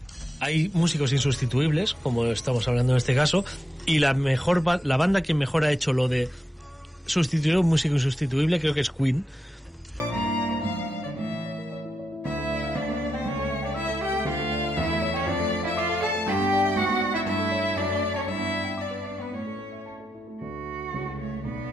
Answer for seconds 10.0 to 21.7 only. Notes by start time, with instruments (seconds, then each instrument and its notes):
Already playing: grand piano A#1 F4 D5, cello D4, violin D6
10.00 grand piano C5
10.12 grand piano G2, cello A#3, violin A#5
10.25 grand piano E4
10.38 grand piano D5
10.51 grand piano C5
10.63 grand piano G#2, cello F3, violin F5
10.76 grand piano D4
10.90 grand piano D5
11.03 cello D3, grand piano C#5, violin D5
11.16 grand piano A2, cello E3, violin E5
11.31 grand piano E4
11.45 grand piano C#5
11.58 grand piano A#4
11.72 grand piano C#5
11.85 grand piano E4
11.99 grand piano C#5
12.12 grand piano E4
12.25 grand piano D2, cello E4, violin E5
12.38 grand piano A3
12.51 grand piano D5
12.63 grand piano F5
12.75 grand piano D2, cello D4, violin D5
12.88 grand piano A#3
13.02 grand piano D5
13.14 cello C4, violin C5, grand piano G5
13.25 grand piano C#2, cello C#4, violin C#5
13.38 grand piano A3
13.50 grand piano E5
13.62 cello D4, violin D5, grand piano G5
13.74 cello E4, violin E5, grand piano E6
13.88 grand piano A4
14.00 cello G4, grand piano E5, violin G5
14.13 grand piano A3
14.25 grand piano D2, cello F4, violin F5
14.39 grand piano A3
14.51 grand piano D5
14.65 grand piano F5
14.76 grand piano E2, cello E4, violin E5
14.90 grand piano A3
15.01 grand piano C#5
15.13 cello C#4, violin C#5, grand piano G5
15.26 grand piano F2, cello D4, violin D5
15.39 grand piano A3
15.52 grand piano D5
15.63 cello E4, violin E5, grand piano F5
15.77 cello F4, violin F5, grand piano D6
15.89 grand piano A4
16.01 cello A4, grand piano D5, violin A5
16.15 grand piano A3
16.26 grand piano G2, cello G4, violin G5
16.40 grand piano B3
16.52 grand piano D5
16.65 grand piano E5
16.76 grand piano G#2, cello F#4, violin F#5
16.89 grand piano B3
17.00 grand piano D5
17.13 cello E4, grand piano E5, violin E5
17.26 grand piano G2, cello E4, violin E5
17.39 grand piano A3
17.51 grand piano C#5
17.64 grand piano E5
17.76 grand piano F#2, cello D4, violin D5
17.89 grand piano A3
18.02 grand piano D5
18.14 cello C#4, violin C#5, grand piano A5
18.27 grand piano G2, cello E4, violin E5
18.39 grand piano B3
18.51 grand piano D5
18.64 grand piano G5
18.78 cello D4, violin D5, grand piano D6
18.91 grand piano B4
19.05 grand piano D5
19.18 grand piano B3, cello B3, violin B4
19.31 grand piano A2, cello C#4, violin C#5
19.46 grand piano A3
19.59 grand piano A4
19.72 grand piano E5
19.86 grand piano A5
20.00 grand piano A4
20.15 grand piano E4
20.27 grand piano A3
20.41 grand piano D2 D3 A3 D4 A4, cello F#4
20.93 grand piano C#2 C#3 A3 E4 A4, violin A4
21.19 cello A3, violin C#5
21.44 grand piano B1 B2, cello B3, violin D5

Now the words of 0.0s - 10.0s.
hay músicos insustituibles, como estamos hablando en este caso, y la mejor la banda que mejor ha hecho lo de sustituir a un músico insustituible creo que es Queen,